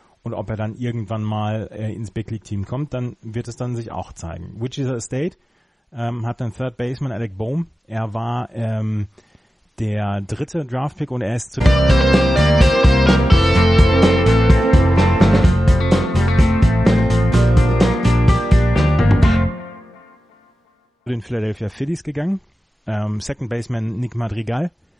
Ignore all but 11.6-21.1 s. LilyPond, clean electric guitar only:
\new Staff \with { instrumentName = "Clean electric guitar" } { \time 4/4 \key f \major \tempo 4 = 127 <e g'>8 bes8 g'8 bes8 g'8 bes8 g'8 e8 | <e c'>8 e8 c'8 e8 c'8 e8 c'8 a8 | f8 g16 a16 f8 g16 a16 c'8 a8 c'8 f8 | f8 d'8 bes8 d'8 g'8 d'8 g'8 bes8 |
<a c' f'>8 r2. r8 | }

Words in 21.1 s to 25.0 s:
den Philadelphia Phillies gegangen. Ähm, Second Baseman Nick Madrigal